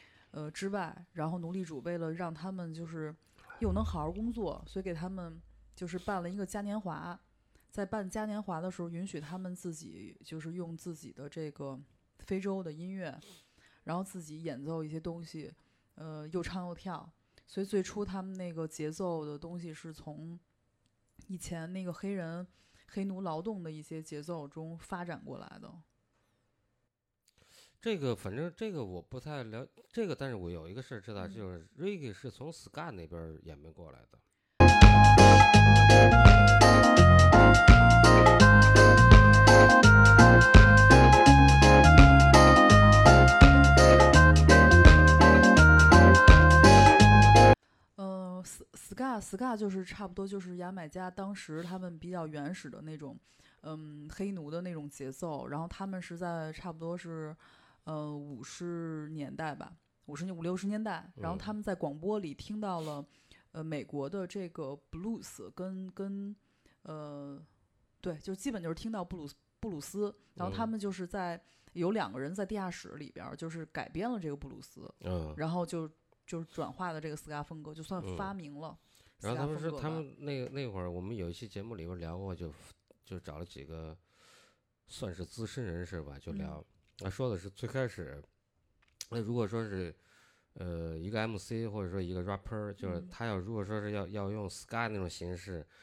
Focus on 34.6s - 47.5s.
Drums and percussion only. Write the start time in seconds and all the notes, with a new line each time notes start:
34.68 closed hi-hat
34.81 kick, cross-stick, closed hi-hat
35.04 closed hi-hat
35.18 open hi-hat, tambourine
35.40 closed hi-hat, high woodblock
35.53 closed hi-hat
35.76 closed hi-hat
35.90 closed hi-hat, tambourine
36.11 closed hi-hat
36.25 kick, cross-stick, closed hi-hat
36.47 closed hi-hat
36.61 closed hi-hat, tambourine, high woodblock
36.83 closed hi-hat
36.97 closed hi-hat
37.19 closed hi-hat
37.32 closed hi-hat, tambourine, high woodblock
37.54 closed hi-hat
37.68 kick, cross-stick, closed hi-hat
37.90 closed hi-hat
38.04 closed hi-hat, tambourine
38.26 closed hi-hat, high woodblock
38.40 closed hi-hat
38.62 closed hi-hat
38.76 closed hi-hat, tambourine
38.97 closed hi-hat
39.12 kick, cross-stick, closed hi-hat
39.33 closed hi-hat
39.47 closed hi-hat, tambourine, high woodblock
39.70 closed hi-hat
39.83 closed hi-hat
40.06 closed hi-hat
40.19 closed hi-hat, tambourine, high woodblock
40.41 closed hi-hat
40.54 kick, cross-stick, closed hi-hat
40.77 closed hi-hat
40.91 closed hi-hat, tambourine
41.13 closed hi-hat, high woodblock
41.26 closed hi-hat
41.48 closed hi-hat
41.62 closed hi-hat, tambourine
41.84 closed hi-hat
41.98 kick, cross-stick, closed hi-hat
42.20 closed hi-hat
42.34 closed hi-hat, tambourine, high woodblock
42.56 closed hi-hat
42.69 closed hi-hat
42.92 closed hi-hat
43.05 closed hi-hat, tambourine, high woodblock
43.28 closed hi-hat
43.41 kick, cross-stick, closed hi-hat
43.64 closed hi-hat
43.77 closed hi-hat, tambourine
44.00 closed hi-hat, high woodblock
44.13 closed hi-hat
44.36 closed hi-hat
44.49 closed hi-hat, tambourine
44.71 closed hi-hat
44.85 kick, cross-stick, closed hi-hat
45.07 closed hi-hat
45.21 closed hi-hat, tambourine, high woodblock
45.43 closed hi-hat
45.57 closed hi-hat
45.79 closed hi-hat
45.92 closed hi-hat, tambourine, high woodblock
46.15 closed hi-hat
46.28 kick, cross-stick, closed hi-hat
46.50 closed hi-hat
46.64 open hi-hat, tambourine
46.86 closed hi-hat, high woodblock
47.00 closed hi-hat
47.22 closed hi-hat
47.36 closed hi-hat, tambourine